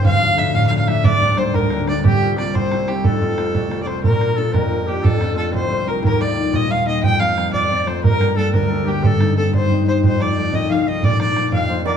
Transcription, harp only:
X:1
M:6/8
L:1/8
Q:3/8=120
K:F
V:1 name="Harp"
[D,,,D,,] [F,A,D] [F,A,D] A,, [F,A,D] [F,A,D] | [D,,,D,,] [G,B,D] [G,B,D] D,, [G,B,D] [G,B,D] | C,, [G,CF] [G,CF] C,, [G,CE] [G,CE] | [F,,,F,,] [A,CF] [A,CF] C,, [A,CF] [A,CF] |
[K:Bb] B,, [B,DF] [B,DF] F,, [B,DF] [B,DF] | F,, [A,CF] [A,CF] C,, [A,CF] [A,CF] | E,, [G,B,E] [G,B,E] B,, [G,B,E] [G,B,E] | F,, [F,B,C] [F,B,C] F,, [F,A,C] [F,A,C] |
G,, [G,B,D] [G,B,D] D,, [G,B,D] [G,B,D] | G,, [G,CE] [G,CE] G,, [G,CE] [G,CE] | F,, [F,A,E] [F,A,E] C,, [F,A,E] [F,A,E] | B,, [F,B,D] [F,B,D] F,, [F,B,D] [F,B,D] |]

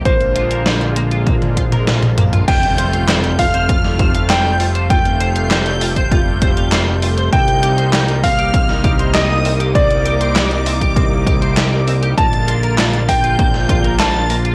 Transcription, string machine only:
X:1
M:4/4
L:1/8
Q:1/4=99
K:Fmix
V:1 name="String machine"
z8 | g'3 f'3 g' z | g'8 | g'3 f'3 e' z |
d'8 | a'3 g'3 a' z |]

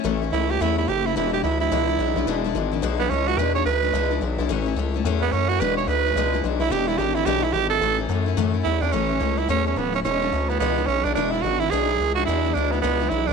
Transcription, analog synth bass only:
X:1
M:4/4
L:1/8
Q:"Swing" 1/4=216
K:A
V:1 name="Analog synth bass" clef=bass
A,,,2 C,,2 E,,2 F,,,2 | E,,,2 D,,2 C,,2 B,,, B,,, | E,,,2 G,,,2 B,,,2 C,,2 | E,,2 D,,2 C,,2 B,,, B,,, |
A,,,2 C,,2 E,,2 F,,2 | E,,,2 D,,2 C,,2 B,,, B,,, | E,,,2 G,,,2 B,,,2 G,,,2 | A,,,2 F,,2 F,,2 E,, E,, |
A,,,2 C,,2 E,,2 D,,,2 | E,,,2 D,,2 C,,2 B,,, B,,, | E,,,2 G,,,2 B,,,2 C,,2 | E,,2 D,,2 C,,2 B,,, B,,, |]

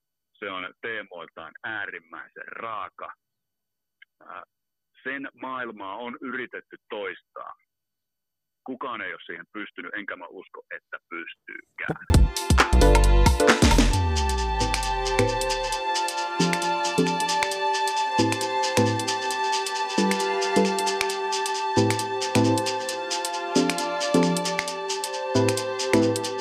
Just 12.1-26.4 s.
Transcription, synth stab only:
X:1
M:4/4
L:1/16
Q:"Swing 16ths" 1/4=134
K:Am
V:1 name="Synth stab"
z6 [DFAB] z4 [DFAB] z4 | z6 [A,,CEGB] z4 [A,,CEGB]2 z3 | z6 [F,CDGA] z4 [F,CDGA]2 z3 | z6 [A,,CEGB] z4 [A,,CEGB]2 z3 |
z6 [G,DFAB] z4 [G,DFAB] z4 | z6 [A,,CEGB] z4 [A,,CEGB]2 z3 | z6 [F,CDGA] z4 [F,CDGA]2 z3 | z6 [A,,CEGB] z4 [A,,CEGB]2 z3 |]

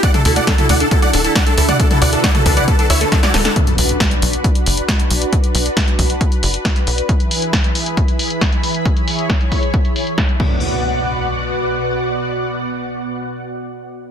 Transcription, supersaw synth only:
X:1
M:4/4
L:1/16
Q:1/4=136
K:Bm
V:1 name="Supersaw synth"
[df] A A [df] A A [df] A A [df] A A [df] A A [df] | A A [df] A [df] A A [df] A A [ce] A A [Fd] A A | z16 | z16 |
z16 | z16 | z16 | z16 |]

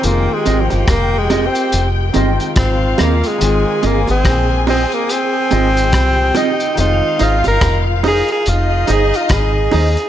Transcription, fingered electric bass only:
X:1
M:4/4
L:1/16
Q:"Swing 16ths" 1/4=71
K:Fm
V:1 name="Fingered electric bass" clef=bass
F,,, z A,,, G,,, F,,,3 z F,,,2 G,,, z A,,,2 E,, z | A,,, z G,,, A,,, B,,,3 z3 A,,,2 C,,2 z2 | F,,, z A,,, G,,, F,,,3 z F,,,2 G,,, z A,,,2 E,, z |]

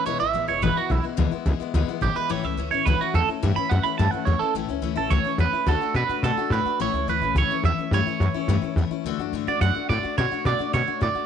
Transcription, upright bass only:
X:1
M:4/4
L:1/8
Q:1/4=214
K:A
V:1 name="Upright bass" clef=bass
E,,, G,,, A,,, E,,, G,,, z B,,, z | D,, z C,, z D,, z G,,, z | A,,, C,, D,, A,,, C,, z E,, z | =G,, z F,, z G,, z E,, z |
A,,, C,, D,, A,,, C,, z E,, z | D,, z B,, z B,, z A,, z | A,,, C,, D,, A,,, C,, z E,, z | =G,, z F,, z G,, z E,, z |
D,, F,, =G,, D,, F,, z A,, z | B,, z B,, z B,, z A,, z |]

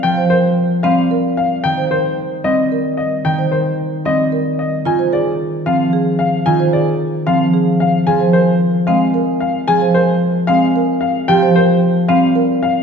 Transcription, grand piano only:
X:1
M:3/4
L:1/16
Q:1/4=112
K:Fm
V:1 name="Grand piano"
g z c z3 f z3 f z | g z c z3 e z3 e z | g z c z3 e z3 e z | a z =d z3 f z3 f z |
a z =d z3 f z3 f z | a z c z3 f z3 f z | a z c z3 f z3 f z | g z c z3 f z3 f z |]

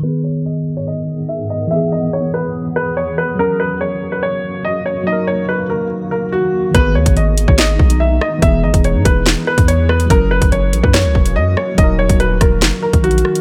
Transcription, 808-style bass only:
X:1
M:4/4
L:1/16
Q:1/4=143
K:G#m
V:1 name="808-style bass" clef=bass
z16 | z16 | z16 | z16 |
G,,,2 D,, G,,, G,,,3 G,,,3 B,,,4 z2 | E,,,2 G,,, E,,,2 G,, E,,,3 z2 E,,4- E,, | F,,,3 F,,, F,,,2 A,,, F,,2 C,, E,,,2 F,,2 z2 | D,,,3 D,,,3 D,,,2 F,,, z2 A,,,3 z2 |]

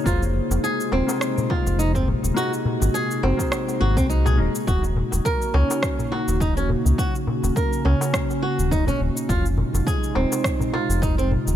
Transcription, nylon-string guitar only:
X:1
M:4/4
L:1/16
Q:"Swing 16ths" 1/4=104
K:Ebdor
V:1 name="Nylon-string guitar"
F z3 A2 C4 F2 E C z2 | G z3 A2 C4 G C E A z2 | G z3 B2 D4 G2 E D z2 | G z3 B2 D4 G2 E D z2 |
F z3 A2 C4 F2 E C z2 |]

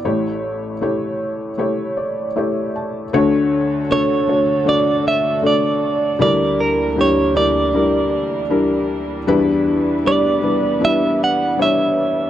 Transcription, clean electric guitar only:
X:1
M:4/4
L:1/8
Q:1/4=78
K:D
V:1 name="Clean electric guitar"
z8 | z2 c2 d e d2 | d _B c d4 z | z2 d2 e f e2 |]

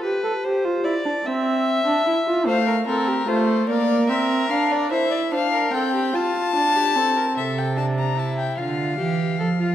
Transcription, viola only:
X:1
M:6/8
L:1/16
Q:3/8=49
K:F
V:1 name="Viola"
G A G F E D C3 D E F | A,2 C2 A,2 B,2 C2 D2 | E2 D2 C2 F2 D2 C2 | z12 |]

